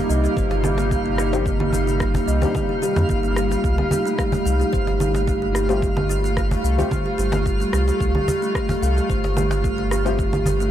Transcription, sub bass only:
0.09 C2
0.37 G1
2.27 C2
2.96 F2
3.09 G1
3.64 C2
4.45 C2
4.73 G1
6.64 C2
7.18 G1
7.73 C2
8.00 C2
8.82 C2
9.10 G1

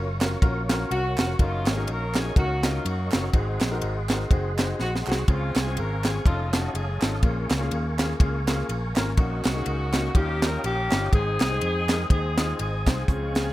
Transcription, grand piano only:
0.21 C#4 F4 F#4 A#4
0.42 C#4 F4 F#4 A#4
0.69 C#4 F4 F#4 A#4
1.18 C#4 F4 F#4 A#4
1.39 C#4 D#4 F#4 A#4
1.77 C#4 D#4 F#4 A#4
2.15 C#4 D#4 F#4 A#4
2.36 C#4 D#4 F#4 A#4
2.63 C#4 D#4 F#4 A#4
3.12 C#4 D#4 F#4 A#4
3.33 G#2 C4 D#4 F#4 G#4
3.71 C4 D#4 F#4 A#4
4.09 C4 D#4 F#4 A#4
4.31 C4 D#4 F#4 G#4
4.58 C4 D#4 F#4 G#4
5.07 C4 D#4 F#4 G#4
5.28 C#3 C4 C#4 F4 G#4
5.66 C4 C#4 F4 G#4
6.04 C4 C#4 F4 G#4
6.26 C#4 D#4 F4 A4
6.53 C#4 D#4 F4 A5
7.01 C#4 D#4 F4 A4
7.23 A#2 A#3 C#4 F4 G#4
7.61 A#3 C#4 F4 G#4
7.99 A#3 C#4 F4 G#4
8.20 A#3 C#4 F4 G#4
8.48 A#3 C#4 F4 G#4
8.96 A#3 C#4 F4 A#4
9.18 A#2 A#3 C#4 D#4 F#4
9.55 A#3 C#4 D#4 G#4
9.93 A#3 C#4 D#4 F#4
10.15 D#3 G3 C#4 D#4 F4
10.43 G3 C#4 D#4 F4
10.92 G3 C#4 D#4 F4
11.13 G#2 G#3 C4 D#4 G#4
11.51 G#3 C4 D#4 G#4
11.89 G#3 C4 D#4 A#4
12.10 G#3 C4 D#4 G#4
12.38 G#3 C4 D#4 F4
12.87 G#3 C4 D#4 G#4
13.09 C#3 C4 C#4 F4 G#4
13.36 C4 C#4 F4 G#4

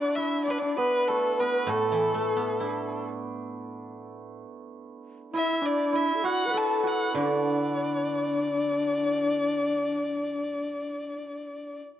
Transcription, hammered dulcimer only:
Already playing: D4 E4 F#4
0.17 E4
0.48 D4
0.62 D4
0.78 B3
1.09 A3
1.40 B3
1.69 A3
2.61 D4
5.33 E4
5.62 D4
5.93 E4
6.24 F#4
6.47 B4
6.54 A4
6.83 F#4
7.14 D4

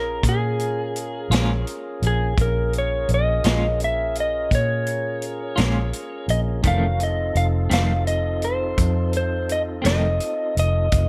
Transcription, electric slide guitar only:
Already playing: A#4
0.29 G#4
2.07 G#4
2.42 A#4
2.78 C#5
3.14 D#5
3.84 E5
4.20 D#5
4.55 C#5
6.30 D#5
6.67 F5
7.03 D#5
7.37 F5
7.73 F5
8.07 D#5
8.44 C5
9.17 C5
9.52 D#5
9.86 D#5
10.59 D#5

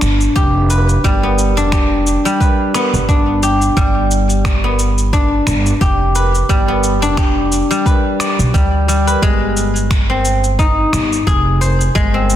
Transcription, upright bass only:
0.02 G1
0.36 F1
1.04 G1
1.57 F1
2.93 G1
3.77 G1
5.47 G1
5.81 F1
6.49 G1
7.02 F1
8.39 B1
8.54 D2
9.22 G1
10.93 G1
11.27 F1
11.95 G1

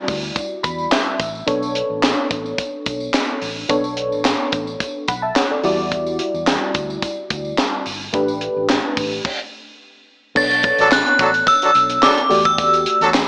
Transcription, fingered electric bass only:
0.08 D2
0.64 E2
1.20 A1
1.48 B1
1.90 A1
2.31 A1
2.87 B1
3.42 A1
3.70 B1
4.12 A1
4.53 A1
5.09 B1
5.64 E2
6.34 E2
6.75 D2
7.31 D2
7.86 G1
8.14 A1
8.57 A1
8.97 A1
10.36 B1
10.79 A1
11.19 A1
11.75 B1
12.31 E2
13.01 E2

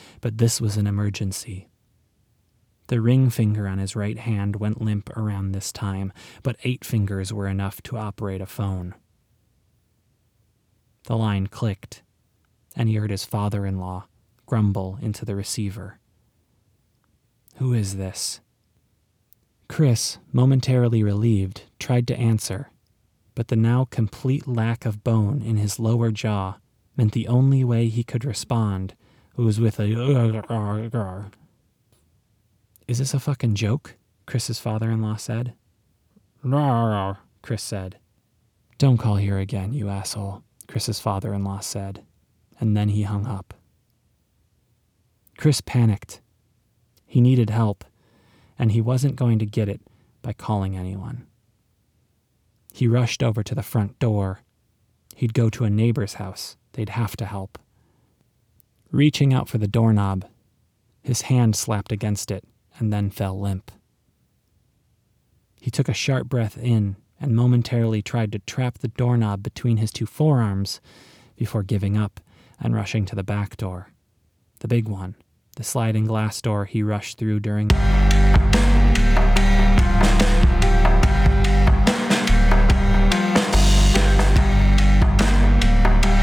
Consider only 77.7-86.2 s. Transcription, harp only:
Already playing: A#3 G4
77.71 G3
78.53 A#3
79.36 G3
79.78 F3
80.62 G4
81.03 G3
81.86 A#3
82.68 G3
83.11 F3
83.94 G4
84.36 G3
85.19 A#3
86.03 G3

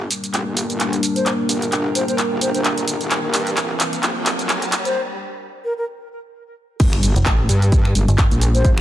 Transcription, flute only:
1.16 C5
1.95 C5
2.08 C5
2.41 C5
2.54 C5
4.85 C5
5.64 A#4
5.78 A#4
8.55 C5

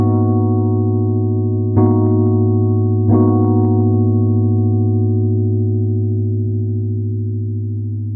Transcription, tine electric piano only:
Already playing: G#2 A#3 B3 D#4 F#4
1.76 G#2 A#3 B3 D#4 F#4
3.08 G#2 A#3 B3
3.12 D#4 F#4

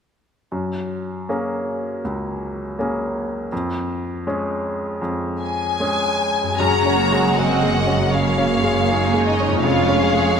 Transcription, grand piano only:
0.52 F#2
1.29 A#3 C#4 G#4
2.04 C#2
2.79 A#3 C#4 G#4
3.52 F2
4.27 G#3 C#4 G#4
5.01 F2
5.80 G#3 C#4 G#4
6.59 F#2
6.86 C#4
7.12 G#3
7.37 G#4
7.62 G#3
7.87 C#4
8.13 C#3
8.38 C#4
8.63 G#3
8.90 G#4
9.14 G#3
9.40 C#4
9.63 F2
9.89 C#4
10.14 G#3

